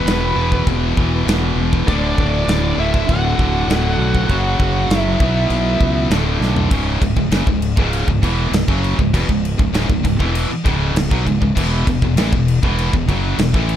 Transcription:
Already playing: E2 B2 E3 B3 B4
0.05 E1, snare, china
0.35 E1 E2 B2 E3
0.52 kick
0.67 E1, kick, china
0.97 E1 E2 B2 E3, kick
1.26 E1 E2 B2 E3, snare, china
1.56 E1
1.73 kick
1.87 D1 D2 A2 D3 D4 D5, kick, china
2.18 D1, kick
2.48 D1, snare, china
2.78 D1 D2 A2 D3 E4 E5
2.94 kick
3.08 D1 F#4 F#5, kick, china
3.38 D1 D2 A2 D3, kick
3.68 D1 D2 A2 D3, snare, china
3.98 B1
4.15 kick
4.29 F#1 F#2 C#3 F#3, kick, china
4.59 F#1, kick
4.89 F#1, snare, china
4.97 E4 E5
5.20 B1 B2 F#3 B3, kick
5.50 B1, china
5.80 C#2, kick
6.10 D1 D2 A2 D3, snare, china
6.40 B1, snare
6.57 floor tom
6.71 C#1 C#2 G#2 C#3, kick, crash
7.01 C#1 C#2 G#2, kick, crash
7.16 C#1 C#2 G#2, kick
7.31 F#1 F#2 C#3, snare, crash
7.47 C#1 C#2 G#2, kick
7.62 crash
7.77 C#1 C#2 G#2 C#3, kick
7.93 crash
8.07 C#1 C#2 G#2, kick
8.23 E1 E2 B2 E3, kick, crash
8.52 C#1 C#2 G#2, snare, crash
8.68 F#1 F#2 C#3 F#3, kick
8.84 crash
8.99 C#1 C#2 G#2, kick
9.14 E1 E2 B2, kick, crash
9.28 C#1 C#2 G#2, kick
9.45 crash
9.58 C#1 C#2 G#2, kick
9.73 C#1 C#2 G#2, snare, crash
9.88 C#1 C#2 G#2, kick
10.03 C#1 C#2 G#2, kick, crash
10.19 E1 E2 B2 E3, kick
10.35 crash
10.49 muted distorted electric guitar stroke, muted fingered electric bass stroke
10.64 C#1 C#2 G#2 C#3, kick, crash
10.95 C#1 C#2 G#2, snare, crash
11.10 B1 B2 F#3, kick
11.26 C#1 C#2 G#2, kick, crash
11.41 C#1 C#2 G#2, kick
11.55 E1 E2 B2 E3, kick, crash
11.86 E1 E2 B2, kick, crash
12.02 E1 E2 B2, kick
12.16 A1 A2 E3, snare, crash
12.32 E1 E2 B2, kick
12.48 crash
12.62 E1 E2 B2 E3, kick
12.78 crash
12.93 E1 E2 B2, kick
13.08 F#1 F#2 C#3 F#3, kick, crash
13.38 E1 E2 B2, snare, crash
13.54 A1 A2 E3 A3, kick
13.69 crash

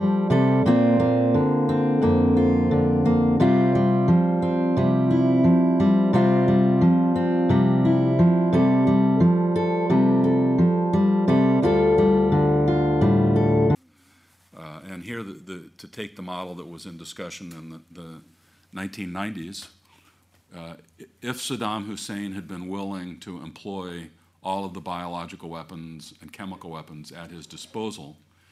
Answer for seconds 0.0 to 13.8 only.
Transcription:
Already playing: F3 G3 A4
0.30 C3 G3 A4
0.66 A#2 A#3 C4 F4
1.00 A#3
1.34 D3
1.69 C4
2.02 F2 A#3
2.37 F4
2.71 D3
3.05 A#3
3.40 C3 G3 C4 F4
3.75 G3
4.08 F3
4.42 C4
4.77 C3 G3
5.11 E4
5.44 F3
5.80 G3
6.13 C3 G3 C4 F4
6.48 G3
6.81 F3
7.15 C4
7.49 C3 G3
7.85 E4
8.19 F3
8.53 C3 G3 A4
8.87 G3
9.20 F3
9.56 A4
9.90 C3 G3
10.24 A4
10.58 F3
10.93 G3
11.28 C3 G3 A4
11.62 D2 G3 F4 A4
11.98 G3
12.32 D3
12.67 F4
13.01 A2 G3
13.36 A4
13.70 D3

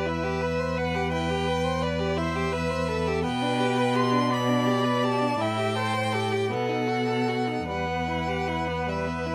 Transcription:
Already playing: E2 B4
0.06 E4 E5
0.23 G4
0.42 B4
0.59 C5
0.77 B4 F#5
0.95 G4
1.12 E4 G5
1.29 G4
1.47 B4
1.64 C5
1.82 B4 D5
1.99 G4
2.17 E4 C5 E5
2.36 G4
2.52 B4
2.70 C5
2.88 A4 B4
3.07 G4
3.23 B2 B3 B4 G5
3.42 D4
3.59 G4
3.78 B4
3.94 G4 C6
4.12 D4
4.30 B3 D5 B5
4.49 D4
4.66 G4
4.84 B4
5.03 G4 A5
5.21 D4
5.38 A2 E4 E5 G5
5.58 G4
5.76 A4 C5
5.94 C5
6.13 G4 A4
6.32 G4
6.50 B2 B3 A4 F#5
6.69 D#4
6.88 F#4
7.08 A4
7.28 F#4
7.47 D#4
7.68 E2 G3 B4 F#5
7.86 B3
8.08 E4
8.28 G4
8.48 E4
8.68 B3
8.87 G3 E5
9.07 B3
9.26 E4

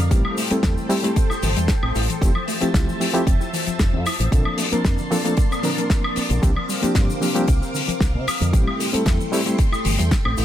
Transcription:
0.10 A1 E3 G3 A3 C4 E4 G4 A4 C5 G5, kick, closed hi-hat, shaker
0.25 G3, high woodblock
0.37 A3, open hi-hat, shaker
0.51 G3 A3 C4 E4 A4, muted fingered electric bass stroke, closed hi-hat, shaker
0.63 E2 E4, kick, snare, closed hi-hat, shaker
0.78 E3, shaker
0.89 G3 A3 C4 E4 G4, open hi-hat, shaker
1.03 G3 A3 C4 E4 G4, closed hi-hat, shaker
1.16 C4, kick, closed hi-hat, shaker
1.30 E4, muted fingered electric bass stroke, high woodblock, shaker
1.42 G1 E3, open hi-hat, shaker
1.56 E2 G3, closed hi-hat, shaker
1.68 A3, kick, snare, closed hi-hat, shaker
1.82 A1 C4, high woodblock
1.95 A1 E4, open hi-hat, shaker
2.09 E3, closed hi-hat, shaker
2.21 F1 E3 F3 A3 C4 E4 G4 E5 A5, kick, closed hi-hat, shaker
2.35 F3, high woodblock
2.48 A3, open hi-hat, shaker
2.60 F3 A3 C4 E4 G4, muted fingered electric bass stroke, closed hi-hat, shaker
2.74 C2 E4, kick, snare, closed hi-hat, shaker
2.88 E3, shaker
3.00 F3 A3 C4 E4 G4, open hi-hat, shaker
3.13 F3 A3 C4 E4 G4, closed hi-hat, shaker
3.27 F1 C4, kick, closed hi-hat, shaker
3.41 E4, shaker
3.53 E3, open hi-hat, shaker
3.66 F3, muted fingered electric bass stroke, closed hi-hat, shaker
3.79 F1 A3, kick, snare, closed hi-hat, shaker
3.93 F2 C4
4.06 E4, muted fingered electric bass stroke, open hi-hat, high woodblock, shaker
4.19 A1 E3, closed hi-hat, shaker
4.31 A#1 D3 F3 A#3 C4 D4 A4 D5 A5 C6, kick, closed hi-hat, shaker
4.45 F3, high woodblock
4.58 A3, open hi-hat, shaker
4.71 F3 A#3 C4 D4 A#4, muted fingered electric bass stroke, closed hi-hat, shaker
4.85 F2 C4, kick, snare, closed hi-hat, shaker
4.98 D3, shaker
5.10 F3 A#3 C4 D4 A4, open hi-hat, shaker
5.24 F3 A3 A#3 C4 D4 A4, closed hi-hat, shaker
5.37 A#3, kick, closed hi-hat, shaker
5.51 C4, high woodblock, shaker
5.63 D3 F3 A#3 C4 D4 A#4, open hi-hat, shaker
5.77 F3, closed hi-hat, shaker
5.90 A3, kick, snare, closed hi-hat, shaker
6.03 A#3, high woodblock
6.16 C4, muted fingered electric bass stroke, open hi-hat, shaker
6.30 A#1 D3, closed hi-hat, shaker
6.42 C2 D3 F3 A#3 C4 D4 G4 A#4 F5 D6, kick, closed hi-hat, shaker
6.56 F3, high woodblock
6.69 G3, open hi-hat, shaker
6.82 F3 A#3 C4 D4 G4, muted fingered electric bass stroke, closed hi-hat, shaker
6.95 G2 C4, kick, snare, closed hi-hat, shaker
7.09 D3, shaker
7.20 F3 A#3 C4 D4 G4, open hi-hat, shaker
7.34 F3 G3 A#3 C4 D4 G4, closed hi-hat, shaker
7.48 C2 A#3, kick, closed hi-hat, shaker
7.61 C4, shaker
7.74 D3, open hi-hat, shaker
7.87 F3, muted fingered electric bass stroke, closed hi-hat, shaker
8.00 C2 G3, kick, snare, closed hi-hat, shaker
8.14 C3 A#3
8.26 C4, muted fingered electric bass stroke, open hi-hat, high woodblock, shaker
8.40 F2 D3, closed hi-hat, shaker
8.53 A1 E3 G3 A3 C4 E4 G4 A4 G5 C6, kick, closed hi-hat, shaker
8.66 G3, high woodblock
8.79 A3, open hi-hat, shaker
8.93 G3 A3 C4 E4 A4, muted fingered electric bass stroke, closed hi-hat, shaker
9.06 E2 E4, kick, snare, closed hi-hat, shaker
9.19 E3, shaker
9.32 G3 A3 C4 E4 G4, open hi-hat, shaker
9.46 G3 A3 C4 E4 G4, closed hi-hat, shaker
9.58 C4, kick, closed hi-hat, shaker
9.72 E4, muted fingered electric bass stroke, high woodblock, shaker
9.85 G1 E3, open hi-hat, shaker
9.98 E2 G3, closed hi-hat, shaker
10.11 A3, kick, snare, closed hi-hat, shaker
10.25 A1 C4, high woodblock
10.37 A1 E4, open hi-hat, shaker

